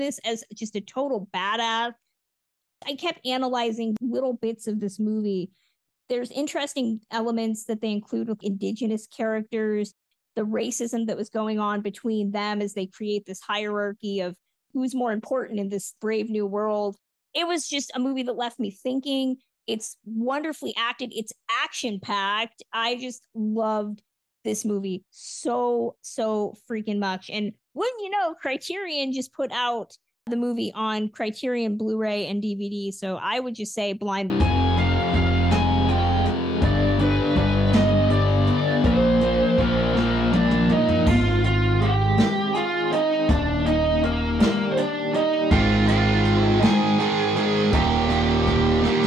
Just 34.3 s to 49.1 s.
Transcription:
Already playing: G2 C3
34.40 F1 F2 C3 F3 G#5, kick, closed hi-hat
34.77 F2 C3 F3 F5, closed hi-hat
35.14 F1 F2 C3 F3 F5, kick, closed hi-hat
35.51 F2 C3 F3 G#3 G#5, snare, closed hi-hat
35.88 F2 C3 F3 G5, closed hi-hat
36.25 G#3, closed hi-hat
36.61 G1 G2 D3 G3 D5, kick, closed hi-hat
36.99 G2 D3 G3 B4, closed hi-hat
37.36 G1 G2 D3 G3 B4, kick, closed hi-hat
37.72 G2 D3 G3 B3 D#5, snare, closed hi-hat
38.09 G2 D3 G3 D5, closed hi-hat
38.47 B3, closed hi-hat
38.83 A#1 A#2 F3 A#3 C5, kick, closed hi-hat
39.21 A#2 F3 A#3, closed hi-hat
39.58 A#1 A#2 F3 A#3 A#4, kick, closed hi-hat
39.94 A#2 F3 A#3 A#4, snare
40.32 A#2 F3 A#3 D4 D5, high tom
40.51 mid tom
40.69 A#3 D#4 D#5, mid tom
40.88 floor tom
41.06 G#1 G#2 F4 F5, kick, crash
41.43 D#3 F4 F5, closed hi-hat
41.80 G#3 G4 G5, closed hi-hat
42.17 C4, snare, closed hi-hat
42.54 F4 G#4 F5, closed hi-hat
42.91 C4 D#4 D#5, closed hi-hat
43.29 D#1 D#2 D4 D5, kick, closed hi-hat
43.65 A#2 D#4 D#5, closed hi-hat
44.03 D#3 A#3 A#4, closed hi-hat
44.39 G3 A#3 A#4, snare, closed hi-hat
44.72 C5
44.77 D4 D5, closed hi-hat
45.14 G3 D#4 D#5, closed hi-hat
45.51 G#1 G#2 D#3 G#3 F4 F5, kick, closed hi-hat
45.87 G#2 D#3 G#3 F4 F5, closed hi-hat
46.25 closed hi-hat
46.43 D#5
46.62 G#2 D#3 G#3 G#4 G#5, snare, closed hi-hat
46.99 G#2 D#3 G#3, closed hi-hat
47.36 G#2 D#3 G#3, closed hi-hat
47.72 D#1 D#2 A#2 D#3 G4 G5, kick, closed hi-hat
48.09 D#2 A#2 D#3, closed hi-hat
48.47 kick, closed hi-hat
48.82 D#2 A#2 D#3, snare
49.03 snare

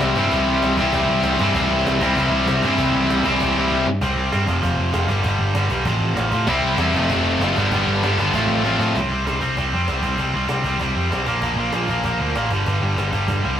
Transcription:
Already playing: C3 E3 G3 C4 E4
0.00 C2, cajon slap
0.16 G2 C3 E3 G3 E4, cajon bass
0.20 C4
0.31 C2, cajon bass
0.47 C2
0.62 C2, cajon slap
0.77 C2 E3 G3 C4 E4, cajon bass
0.82 C3
0.93 C2, cajon bass
1.08 C2
1.23 C2, cajon slap
1.39 G2 C3 E3 G3 E4, cajon bass
1.43 C4
1.55 C2, cajon bass
1.71 C2
1.86 C2, cajon slap
2.01 C2 C3 E3 G3 C4 E4, cajon bass
2.17 C2, cajon bass
2.32 C2
2.46 C2, cajon slap
2.62 G2 C3 E3 G3 C4, cajon bass
2.67 E4
2.78 C2, cajon bass
2.93 C2
3.08 C2, cajon slap
3.24 C2 E3 G3 C4 E4, cajon bass
3.28 C3
3.40 C2, cajon bass
3.57 C2
3.72 C2
3.87 G2
4.01 C2 C3 G3 C4, cajon bass
4.16 C2
4.32 G2 C3 G3 C4, cajon slap
4.47 F1 F2 C3 F3, cajon bass
4.61 F1 F2 C3 F3, cajon bass
4.78 F1
4.93 F1 F2 C3 F3, cajon slap
5.08 G1 G2 D3 G3, cajon bass
5.23 G1 G2 D3 G3, cajon bass
5.39 G1
5.54 G1 G2 D3 G3, cajon slap
5.70 B1 G2 D3 G3, cajon bass
5.85 A1 F2 C3 F3, cajon bass
6.01 A1
6.15 A1 F2 C3 F3, cajon slap
6.32 F2 A2 C3 F3, cajon bass
6.47 C2 C3 G3 C4 E4, cajon bass
6.62 C2
6.77 E2 C3 G3 C4 E4, cajon slap
6.93 F1 F2 C3 F3 C4, cajon bass
6.97 A3
7.09 F1 F2 C3 F3 A3 C4, cajon bass
7.23 F1
7.39 F#1 F2 C3 F3 C4, cajon slap
7.43 A3
7.56 G1 G2 D3 G3 B3 D4, cajon bass
7.72 G1 G2 D3 G3 B3 D4, cajon bass
7.87 G1
8.03 G1 G2 D3 G3 B3 D4, cajon slap
8.18 G1 G2 D3 G3 B3 D4, cajon bass
8.34 A1 F2 A2 C3 F3 A3 C4 F4, cajon bass
8.48 A1
8.63 A1 F2 A2 C3 F3 A3 C4 F4, cajon slap
8.79 F2 A2 C3 F3 A3 C4 F4, cajon slap
8.84 A2
8.94 C2 C3 G3 C4, cajon bass
9.10 C2 C3 G3 C4
9.25 C2 C3 G3 C4, cajon slap
9.41 C2 C3 G3 C4, cajon bass
9.57 C2 C3 G3 C4, cajon bass
9.72 F2 C3 G3 C4
9.88 C2 C3 G3 C4, cajon slap
10.03 C2 C3 G3 C4, cajon bass
10.18 C2 C3 G3 C4, cajon bass
10.34 C2 C3 G3 C4
10.48 C2 C3 G3 C4, cajon slap
10.64 C2 C3 G3 C4, cajon bass
10.79 C2 C3 G3 C4, cajon bass
10.96 F2 C3 G3 C4
11.11 B1 C3 G3 C4, cajon slap
11.26 A#1 A#2 F3 A#3, cajon bass
11.42 A#1 A#2 F3 A#3, cajon bass
11.57 A#1 A#2 F3 A#3
11.73 A#1 A#2 F3 A#3, cajon slap
11.88 A#1 A#2 F3 A#3, cajon bass
12.04 A#1 A#2 F3 A#3, cajon bass
12.19 D2 A#2 F3 A#3
12.35 A1 A#2 F3 A#3, cajon slap
12.50 G1 G2 D3 G3, cajon bass
12.66 G1 G2 D3 G3, cajon bass
12.82 G1 G2 D3 G3
12.97 G1 G2 D3 G3, cajon slap
13.13 G1 G2 D3 G3, cajon bass
13.28 G1 G2 D3 G3, cajon bass
13.44 C2 G2 D3 G3

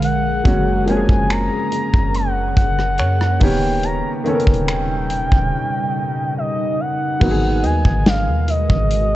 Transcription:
Already playing: A#1 D3 G#3 G#4 A#4
0.02 F#5, closed hi-hat
0.44 F#1 C#3 F#3 G#3 A#3 C#4, kick, closed hi-hat
0.48 F#4
0.86 F3 G#3 A#3 C#4 G#5, closed hi-hat
0.90 F#4
0.97 G#4
1.09 F#1, kick
1.30 A#5, finger snap, closed hi-hat
1.72 closed hi-hat
1.94 F#1, kick
2.14 F#5, closed hi-hat
2.57 F#1 F#5, kick, closed hi-hat
2.79 cross-stick
2.98 F#2 C#5, finger snap, closed hi-hat
3.21 cross-stick
3.40 D#1 B2 D#3 G3 A#3 B3 C#4 D#4 G5, kick, open hi-hat
3.44 G4
3.83 A#5, closed hi-hat
4.24 D#3 A#3 B3 C#4 G5, closed hi-hat
4.29 A4
4.35 A#4
4.40 closed hi-hat
4.47 D#1, kick
4.54 closed hi-hat
4.68 finger snap, closed hi-hat
5.10 closed hi-hat
5.32 D#1, kick
6.38 D#5
6.80 F#5
7.20 G#1 B2 F#3 G#3 A#3 B3 D#4 F#4 A#4, kick, crash
7.24 F#4
7.31 G#4
7.64 D#2 D#5 G#5, closed hi-hat
7.85 G#1, kick
8.06 F5, snare, closed hi-hat
8.27 D#2
8.48 D#5, closed hi-hat
8.70 G#1, kick
8.91 closed hi-hat

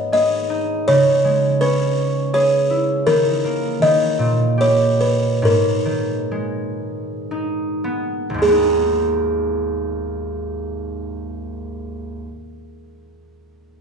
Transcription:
Already playing: G#2 D#3 B3
0.12 G#4 D#5
0.50 D#4
0.88 C#3 C#5
1.25 G#3
1.61 C#4 B4
2.34 G#4 C#5
2.70 E4
3.06 D#3 A#4
3.44 A#3
3.82 D#3 D#5
4.19 A#2
4.58 G4 C#5
5.01 B4
5.42 G#2 A#4
5.85 D#3
6.31 G#3
7.31 D#4
7.84 B3
8.30 G#1
8.34 D#2
8.38 G#3 G#4
8.43 A#3
8.47 B3
8.52 D#4

